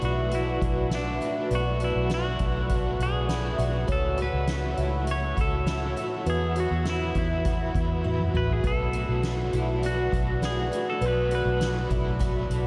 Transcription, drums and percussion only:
0.02 closed hi-hat
0.31 closed hi-hat
0.62 kick, closed hi-hat
0.91 snare, closed hi-hat
1.22 closed hi-hat
1.51 closed hi-hat
1.80 closed hi-hat
2.10 snare, closed hi-hat
2.39 kick, closed hi-hat
2.69 kick, closed hi-hat
3.00 closed hi-hat
3.29 snare, closed hi-hat
3.59 closed hi-hat
3.88 kick, closed hi-hat
4.18 closed hi-hat
4.47 snare, closed hi-hat
4.77 closed hi-hat
5.07 closed hi-hat
5.37 kick, closed hi-hat
5.67 snare, closed hi-hat
5.97 closed hi-hat
6.26 closed hi-hat
6.56 closed hi-hat
6.85 snare, closed hi-hat
7.15 kick, closed hi-hat
7.45 kick, closed hi-hat
7.75 kick, closed hi-hat
8.04 high tom
8.19 mid tom
8.34 mid tom
8.49 floor tom
8.64 kick, closed hi-hat
8.93 closed hi-hat
9.23 snare, closed hi-hat
9.53 closed hi-hat
9.83 closed hi-hat
10.12 kick, closed hi-hat
10.42 snare, closed hi-hat
10.73 closed hi-hat
11.02 closed hi-hat
11.31 closed hi-hat
11.61 snare, closed hi-hat
11.90 kick, closed hi-hat
12.20 kick, closed hi-hat
12.51 closed hi-hat

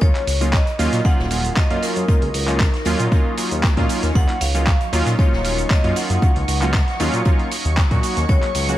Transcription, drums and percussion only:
0.01 kick, closed hi-hat, shaker
0.15 clap, closed hi-hat
0.27 snare, closed hi-hat, open hi-hat, shaker
0.41 closed hi-hat, shaker
0.53 kick, snare, clap, closed hi-hat, shaker
0.67 closed hi-hat
0.79 closed hi-hat, open hi-hat, shaker
0.93 snare, closed hi-hat, shaker
1.05 kick, closed hi-hat, shaker
1.19 snare
1.31 closed hi-hat, open hi-hat, shaker
1.45 closed hi-hat, shaker
1.56 kick, snare, clap, closed hi-hat, shaker
1.70 closed hi-hat
1.83 snare, closed hi-hat, open hi-hat, shaker
1.96 closed hi-hat, shaker
2.08 kick, closed hi-hat, shaker
2.22 closed hi-hat
2.34 closed hi-hat, open hi-hat, shaker
2.48 clap, closed hi-hat, shaker
2.60 kick, snare, clap, closed hi-hat, shaker
2.74 snare, closed hi-hat
2.85 closed hi-hat, open hi-hat, shaker
3.00 closed hi-hat, shaker
3.12 kick, closed hi-hat, shaker
3.38 closed hi-hat, open hi-hat, shaker
3.51 closed hi-hat, shaker
3.63 kick, snare, clap, closed hi-hat, shaker
3.77 kick, snare, closed hi-hat
3.89 closed hi-hat, open hi-hat, shaker
4.03 snare, closed hi-hat, shaker
4.15 kick, closed hi-hat, shaker
4.29 clap, closed hi-hat
4.41 snare, closed hi-hat, open hi-hat, shaker
4.55 closed hi-hat, shaker
4.67 kick, snare, clap, closed hi-hat, shaker
4.81 closed hi-hat
4.93 closed hi-hat, open hi-hat, shaker
5.07 snare, closed hi-hat, shaker
5.19 kick, closed hi-hat, shaker
5.33 snare
5.45 closed hi-hat, open hi-hat, shaker
5.58 closed hi-hat, shaker
5.70 kick, snare, clap, closed hi-hat, shaker
5.84 closed hi-hat
5.96 snare, closed hi-hat, open hi-hat, shaker
6.10 closed hi-hat, shaker
6.22 kick, closed hi-hat, shaker
6.36 closed hi-hat
6.48 closed hi-hat, open hi-hat, shaker
6.62 clap, closed hi-hat, shaker
6.74 kick, snare, clap, closed hi-hat, shaker
6.88 snare, closed hi-hat
7.00 closed hi-hat, open hi-hat, shaker
7.14 closed hi-hat, shaker
7.25 kick, closed hi-hat, shaker
7.39 closed hi-hat
7.51 closed hi-hat, open hi-hat, shaker
7.65 closed hi-hat, shaker
7.77 kick, snare, clap, closed hi-hat, shaker
7.91 kick, closed hi-hat
8.03 closed hi-hat, open hi-hat, shaker
8.17 snare, closed hi-hat, shaker
8.29 kick, closed hi-hat, shaker
8.42 clap, closed hi-hat
8.55 snare, closed hi-hat, open hi-hat, shaker
8.69 closed hi-hat, shaker

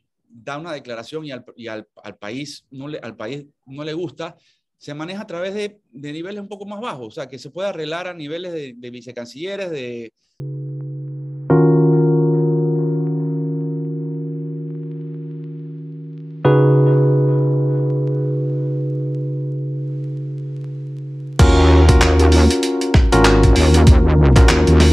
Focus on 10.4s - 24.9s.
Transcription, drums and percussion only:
21.39 kick, closed hi-hat, crash
21.89 kick, closed hi-hat
22.01 clap, closed hi-hat
22.19 closed hi-hat
22.32 open hi-hat
22.51 closed hi-hat
22.63 closed hi-hat
22.81 closed hi-hat
22.94 kick, snare
23.12 closed hi-hat
23.25 clap, closed hi-hat
23.43 kick, closed hi-hat
23.56 open hi-hat
23.74 closed hi-hat
23.87 kick, closed hi-hat
24.36 kick, clap, closed hi-hat
24.49 clap, closed hi-hat
24.67 closed hi-hat
24.80 snare, open hi-hat

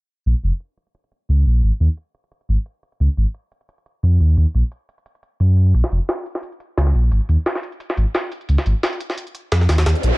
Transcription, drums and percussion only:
0.26 closed hi-hat
0.35 closed hi-hat
0.43 closed hi-hat
0.60 closed hi-hat
0.78 closed hi-hat
0.87 closed hi-hat
0.95 closed hi-hat
1.04 closed hi-hat
1.12 closed hi-hat
1.29 closed hi-hat
1.46 closed hi-hat
1.55 closed hi-hat
1.63 closed hi-hat
1.73 closed hi-hat
1.80 closed hi-hat
1.97 closed hi-hat
2.15 closed hi-hat
2.24 closed hi-hat
2.32 closed hi-hat
2.41 closed hi-hat
2.49 closed hi-hat
2.66 closed hi-hat
2.83 closed hi-hat
2.92 closed hi-hat
3.00 closed hi-hat
3.09 closed hi-hat
3.17 closed hi-hat
3.35 closed hi-hat
3.52 closed hi-hat
3.61 closed hi-hat
3.69 closed hi-hat
3.78 closed hi-hat
3.86 closed hi-hat
4.03 closed hi-hat
4.20 closed hi-hat
4.30 closed hi-hat
4.37 closed hi-hat
4.47 closed hi-hat
4.55 closed hi-hat
4.72 closed hi-hat
4.89 closed hi-hat
4.98 closed hi-hat
5.06 closed hi-hat
5.15 closed hi-hat
5.23 closed hi-hat
5.40 closed hi-hat
5.57 closed hi-hat
5.67 closed hi-hat
5.74 closed hi-hat
5.84 snare, closed hi-hat
5.92 closed hi-hat
6.09 snare, closed hi-hat
6.18 closed hi-hat
6.26 closed hi-hat, open hi-hat
6.35 snare, closed hi-hat
6.43 closed hi-hat
6.52 closed hi-hat
6.60 closed hi-hat
6.77 snare, closed hi-hat
6.87 snare
6.95 closed hi-hat
7.04 closed hi-hat
7.12 closed hi-hat
7.21 closed hi-hat
7.29 closed hi-hat
7.46 snare, closed hi-hat
7.55 snare
7.63 closed hi-hat
7.72 closed hi-hat
7.80 closed hi-hat
7.89 snare, closed hi-hat
7.97 closed hi-hat
8.14 snare, closed hi-hat
8.32 closed hi-hat
8.41 closed hi-hat
8.49 closed hi-hat
8.58 snare, closed hi-hat
8.66 closed hi-hat
8.83 snare, closed hi-hat
8.93 closed hi-hat
9.00 closed hi-hat
9.10 snare, closed hi-hat
9.18 closed hi-hat
9.27 closed hi-hat
9.35 closed hi-hat
9.52 snare, closed hi-hat
9.61 snare
9.69 snare, closed hi-hat
9.78 snare, closed hi-hat
9.86 snare, closed hi-hat
9.95 closed hi-hat
10.03 closed hi-hat

